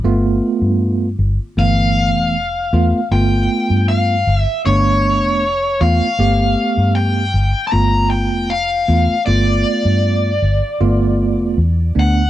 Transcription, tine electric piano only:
X:1
M:4/4
L:1/8
Q:1/4=78
K:Gmix
V:1 name="Tine electric piano"
[A,B,F]3 z [E,A,B,]2 z [A,B,F] | [A,B,F]3 z [A,B,D]2 z [A,B,F] | [A,B,G]3 z [A,B,F]2 z [A,B,F] | [A,B,F]3 z [A,B,F]2 z [A,B,D] |]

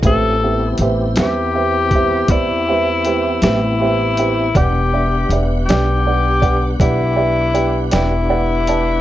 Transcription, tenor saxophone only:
X:1
M:12/8
L:1/8
Q:3/8=53
K:Em
V:1 name="Tenor saxophone"
A2 z G3 E3 E3 | G2 z G3 E3 E3 |]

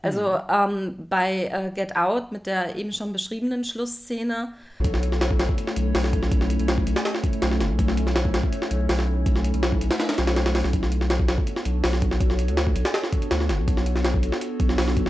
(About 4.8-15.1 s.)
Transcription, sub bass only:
X:1
M:4/4
L:1/16
Q:1/4=163
K:Amix
V:1 name="Sub bass" clef=bass
B,,,6- B,,, z3 B,,,2 B,,,4 | B,,,3 B,,,3 B,,, z4 z B,,,2 F,,, B,,,- | B,,,6- B,,, z3 B,,,2 B,,,4 | B,,,3 B,,,3 B,,, z3 B,,,4- B,,, B,,,- |
B,,,6- B,,, z3 B,,,2 B,,,4 | B,,,3 D,,3 B,,, z4 z D,,2 F,,, B,,,- | B,,,6- B,,, z3 B,,,2 B,,,4 |]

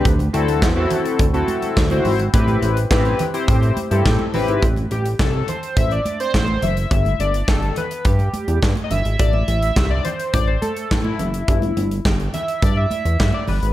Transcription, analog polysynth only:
X:1
M:4/4
L:1/16
Q:1/4=105
K:Ador
V:1 name="Analog polysynth"
z2 [CEFA]2 z [CEFA]3 z [CEFA]3 z [CEFc]2 z | [CEGB]3 z [CEGB]2 z [CEGc]3 z [CEGA]2 z [CEGB]2 | z2 G2 A2 c2 e d2 c3 e2- | e2 d2 A2 B2 G4 z3/2 ^d/2 e2 |
d e e3 d c2 d c A3 E3- | E3 z3 e2 d e e3 d B2 |]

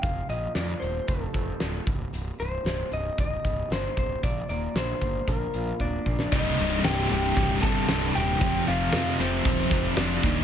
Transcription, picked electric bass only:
X:1
M:4/4
L:1/8
Q:1/4=115
K:Cdor
V:1 name="Picked electric bass" clef=bass
F,,, B,,, F,, E,,, F,,, F,,, D,,, C,,, | C,,, C,,, C,,, C,,, C,,, C,,, G,,, C,,, | B,,, E,,, B,,, G,,, B,,, B,,, D,,, B,,, | C,,, C,,, C,,, C,,, C,,, G,,, C,,, E,,, |
F,,, F,,, F,, F,,, E,,, F,,, F,,, E,,, |]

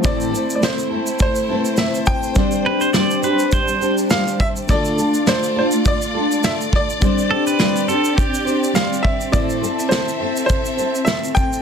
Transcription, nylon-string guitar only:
X:1
M:4/4
L:1/8
Q:"Swing 16ths" 1/4=103
K:Am
V:1 name="Nylon-string guitar"
[A,,E,A,CEA] [A,CEA] [A,CEA] [A,CEA]2 [A,CEA] [A,CEA]2 | [G,DGc] [DGc] [G,DGc] [DGc]2 [DGc] [G,DGc]2 | [D,A,DFA] [DFA] [A,DFA] [DFA]2 [DFA] [A,DFA]2 | [G,DGc] [DGc] [G,DGc] [DGc]2 [DGc] [G,DGc]2 |
[A,,E,A,CAc] [A,CAc] [A,CAc] [A,CAc]2 [A,CAc] [A,CAc]2 |]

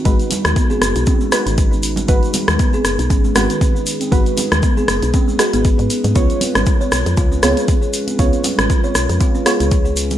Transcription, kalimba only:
X:1
M:4/4
L:1/16
Q:"Swing 16ths" 1/4=118
K:G#dor
V:1 name="Kalimba"
G, z2 G, B, G z2 C G, D D, z4 | G, z2 G, B, G z2 C G, D D, z4 | G, z2 G, B, G z2 C G, G B, z4 | C z2 C E c z2 E C G G, z4 |
C z2 C E c z2 E C G G, z4 |]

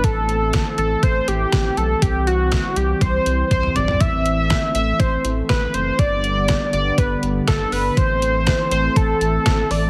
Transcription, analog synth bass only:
X:1
M:4/4
L:1/16
Q:1/4=121
K:Ador
V:1 name="Analog synth bass" clef=bass
A,,,4- A,,, z A,,,2 A,,,2 A,,,2 A,,,2 B,,,2 | C,,4- C,, z C,,2 C,,2 C,,2 C,,2 G,,,2 | A,,,4- A,,, z A,,,2 A,,,2 A,,,2 A,,,2 F,,,2 | G,,,4- G,,, z G,,,2 G,,,2 G,,,2 G,,,2 G,,,2 |
A,,,4- A,,, z A,,,2 A,,,2 A,,,2 A,,,2 A,,,2 |]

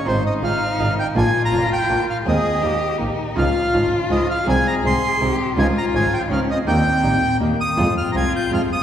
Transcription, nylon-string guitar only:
X:1
M:3/4
L:1/16
Q:1/4=164
K:Ebmix
V:1 name="Nylon-string guitar"
[C,E,A,CF] z3 [C,E,A,CF]2 z2 [C,E,A,CF]2 z2 | [=D,B,=DF] z3 [D,B,DF]2 z2 [D,B,DF]2 z2 | [E,A,C] z3 [E,B,EG]2 z2 [E,B,EG]2 z2 | [D,F,A,EF] z3 [D,F,A,EF]2 z2 [D,F,A,EF]2 z2 |
[C,E,A,CA] z3 [C,E,A,CA]2 z2 [C,E,A,CA]2 z2 | [D,F,A,EF] z3 [D,F,A,EF]2 z2 [D,F,A,EF]2 z2 | [E,B,EG] z3 [E,B,EG]2 z2 [E,B,EG]2 z2 | [K:Fm] [C,F,A,CF] z3 [C,F,A,CF]2 z2 [C,F,A,CF]2 z2 |]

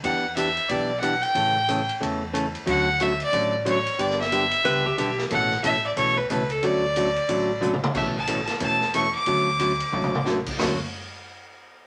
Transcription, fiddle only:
X:1
M:4/4
L:1/8
Q:"Swing" 1/4=182
K:D
V:1 name="Fiddle"
f2 e2 d2 f g- | g3 z4 z | f2 e d2 z c2 | d e6 z |
f2 e d c B B A | d6 z2 | e a2 z a2 c' d'- | d'6 z2 |
z8 |]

